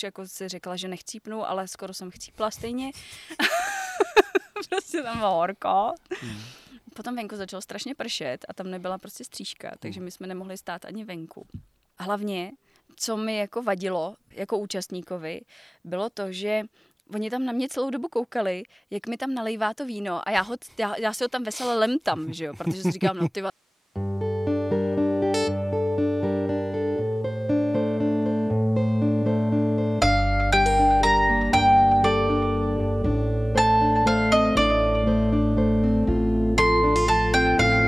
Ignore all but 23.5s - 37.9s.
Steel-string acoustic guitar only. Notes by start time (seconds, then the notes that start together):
23.96 G2
24.21 A4
24.47 D4
24.71 G3 A#4
24.97 D4
25.22 G4
25.34 A4
25.47 G2
25.73 A4
25.98 D4
26.23 G3 A#4
26.49 D4
26.74 A4
26.98 A2
27.24 C5
27.49 D4
27.74 A3 C5
28.00 D4
28.26 C5
28.50 A2
28.76 C5
29.02 D4
29.26 A3 C5
29.52 D4
29.78 C5
30.02 G2 D4
30.53 G3 G4
30.66 A#4
30.79 D4
31.04 G3 A#4
31.30 A#3
31.53 G2 D4
32.03 G3 A4
32.29 D4
32.80 G2
33.05 A2 D4
33.55 A3 C5
33.81 D4
34.06 A3 C5
34.32 C4
34.56 A2 D4
35.07 A3 C5
35.32 D4
35.57 A3 C5
35.84 C4
36.07 A2 F4
36.58 F3 A4
36.84 D4
36.96 F4
37.08 F3 A4
37.34 C4
37.59 A2 F4